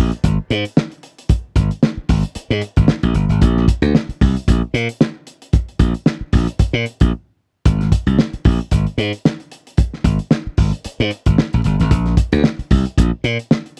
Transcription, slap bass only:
Already playing: A#1
0.24 G#1
0.50 G#2
1.56 G#1
1.97 muted slap bass stroke
2.09 G#1
2.36 muted slap bass stroke
2.50 G#2
2.77 G#1
3.03 A#1
3.15 G1
3.29 G#1
3.42 A#1
3.82 D2
4.09 muted slap bass stroke
4.21 C2
4.48 A#1
4.74 A#2
5.79 A#1
6.21 muted slap bass stroke
6.33 A#1
6.59 muted slap bass stroke
6.73 A#2
7.01 A#1
7.65 G#1
8.07 C2
8.34 muted slap bass stroke
8.45 A#1
8.72 G#1
8.98 G#2
10.04 G#1
10.47 muted slap bass stroke
10.58 G#1
10.85 muted slap bass stroke
11.00 G#2
11.26 G#1
11.54 A#1
11.65 G1
11.80 G#1
11.91 A#1
12.32 D2
12.59 muted slap bass stroke
12.71 C2
12.98 A#1
13.24 A#2

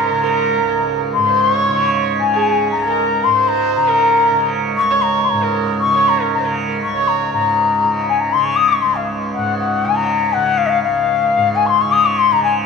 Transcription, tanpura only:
Already playing: C#2 G#2 C#3
0.11 C#3
0.64 C#2
1.17 G#2
1.69 C#3
2.22 C#3
2.75 C#2
3.26 G#2
3.78 C#3
4.31 C#3
4.82 C#2
5.32 G#2
5.86 C#3
6.37 C#3
6.86 C#2
7.33 G#2
7.84 C#3
8.35 C#3
8.85 C#2
9.37 G#2
9.86 C#3
10.36 C#3
10.87 C#2
11.37 G#2
11.85 C#3
12.32 C#3

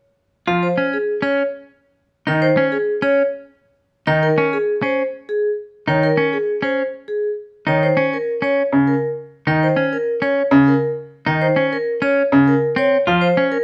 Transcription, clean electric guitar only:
0.47 F4
0.78 C#4
1.22 C#4
2.27 D#4
2.57 C#4
3.02 C#4
4.07 D#4
4.38 C#4
4.82 C#4
5.88 D#4
6.17 C#4
6.62 C#4
7.67 D#4
7.97 C#4
8.42 C#4
9.47 D#4
9.76 C#4
10.22 C#4
11.26 D#4
11.56 C#4
12.02 C#4
12.76 C4
13.07 F4
13.37 C#4

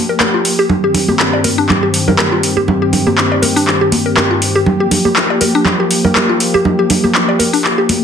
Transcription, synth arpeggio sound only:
0.09 A#4
0.20 A#4
0.34 F4
0.59 G4
0.84 G4
1.09 G4
1.33 D5
1.44 A#4
1.58 D4
1.83 G4
2.08 A#4
2.18 A#4
2.32 F4
2.57 G4
2.82 G4
3.07 G4
3.32 D5
3.42 A#4
3.56 D4
3.81 G4
4.06 A#4
4.17 A#4
4.31 F4
4.56 G4
4.80 G4
5.05 G4
5.30 D5
5.41 A#4
5.55 D4
5.80 G4
6.05 A#4
6.15 A#4
6.29 F4
6.54 G4
6.79 G4
7.04 G4
7.29 D5
7.39 A#4
7.53 D4
7.78 G4

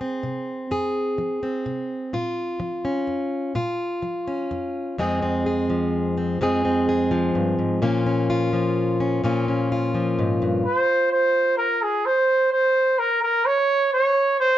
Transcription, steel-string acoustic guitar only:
Already playing: F3 G#4
0.01 C4
0.23 C3
0.71 F2 G#4
1.18 F3
1.43 C4
1.66 C3
2.13 A#2 F4
2.60 F3
2.85 C#4
3.07 F2
3.55 A#2 F4
4.02 F3
4.28 C#4
4.51 F2
4.98 F2 G#3 C4 G#4
5.22 C4
5.46 G#4
5.70 F3
6.17 C4
6.41 F2 G#3 C4 G#4
6.65 C4
6.89 G#4
7.11 F3
7.35 G2
7.59 G#2
7.82 A#2 A#3 C#4 F4
8.06 C#4
8.30 F4
8.53 F3
9.00 C#4
9.24 A#2 A#3 C#4 F4
9.48 C#4
9.72 F4
9.95 F3
10.19 G#2
10.42 G2

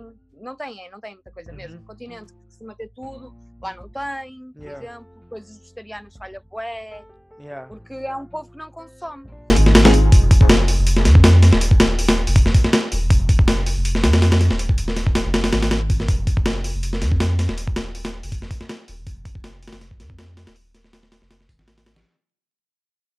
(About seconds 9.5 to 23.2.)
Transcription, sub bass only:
9.56 G#1
10.12 F1
10.78 F1
11.05 F2
11.53 D#1
12.27 F1
12.92 D#1
13.02 F1
13.10 F1
13.76 F1
14.04 F2
14.51 D#1
15.25 F1
15.53 G#1
16.08 F1
16.74 F1
17.02 F2
17.49 D#1
18.23 F1
18.88 D#1
18.98 F1
19.07 F1
19.72 F1
20.00 F2
20.47 D#1
21.22 F1
21.49 G#1

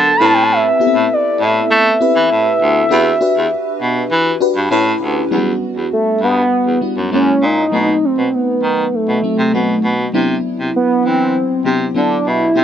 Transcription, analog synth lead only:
Already playing: A5
0.17 B5
0.24 A5
0.34 G5
0.43 A5
0.52 E5
1.13 D5
1.43 E5
5.93 A3
6.23 B3
7.14 C#4
7.44 D#4
8.05 C4
8.34 B3
8.95 A3
10.76 B3
11.05 C4
11.96 D4
12.28 E4

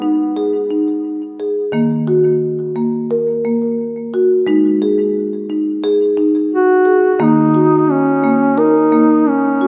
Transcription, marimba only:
Already playing: G#3
0.02 D#4
0.36 G#4
0.71 D#4
1.40 G#4
1.72 D#3 A#3
2.07 F#4
2.76 A#3
3.11 A#4
3.45 A#3
4.14 F#4
4.47 G#3 D#4
4.82 G#4
5.50 D#4
5.84 G#4
6.17 D#4
6.85 G#4
7.19 D#3 A#3
7.54 F#4
8.24 A#3
8.58 A#4
8.92 A#3
9.61 F#4

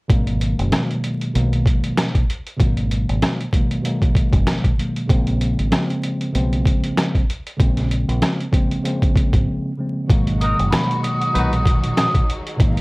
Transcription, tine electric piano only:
0.08 B2 D#3 F#3 G#3 A#3
0.70 B2 D#3 F#3 G#3 A#3
1.33 B2 D#3 F#3 G#3 A#3
2.56 B2 D#3 F#3 G#3 A#3
3.53 B2 D#3 F#3 G#3 A#3
3.83 B2 D#3 F#3 G#3 A#3
4.77 B2 D#3 F#3 G#3 A#3
5.08 C#3 F3 G#3 A#3 C4
5.70 C#3 F3 G#3 A#3 C4
6.33 C#3 F3 G#3 A#3 C4
7.57 C#3 F3 G#3 A#3 C4
8.51 C#3 F3 G#3 A#3 C4
8.83 C#3 F3 G#3 A#3 C4
9.77 C#3 F3 G#3 A#3 C4
10.08 B2 D#3 F#3 G#3 A#3
10.70 B2 D#3 F#3 G#3 A#3
11.33 A#2 B2 D#3 F#3 G#3
12.56 B2 D#3 F#3 G#3 A#3

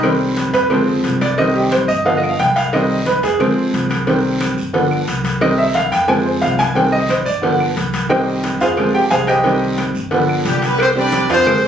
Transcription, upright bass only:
Already playing: C2
0.53 F2
1.04 C2
1.88 G1
2.39 C2
3.23 F2
3.74 C2
4.58 G1
5.08 C2
5.91 F2
6.42 C2
7.26 G1
7.76 C2
8.61 F2
9.11 C2
9.95 G1
10.45 C2
11.29 F2

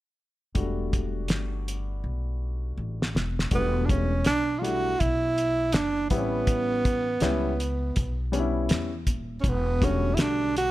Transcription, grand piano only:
0.55 G3 A3 D4 F#4
3.51 F#3 A3 D4 F#4
3.58 G3
4.62 G3 A3 D4 E4
6.11 G3 B3 C4 E4
6.18 C#4
7.21 G3 B3 C#4 E4
8.32 G3 B3 C#4 D4
8.40 E4
9.82 D3 G3 A3 F#4

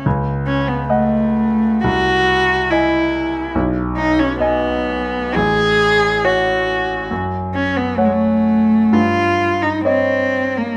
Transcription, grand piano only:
0.06 C#2
0.90 D#5 F#5
1.84 C2
2.72 D#5 G#5
3.55 B1
4.41 D#5 G#5
5.36 A1
6.25 C#5 F#5
7.11 F#2
7.98 C#5 F#5
8.93 G2
9.85 C#5 D#5

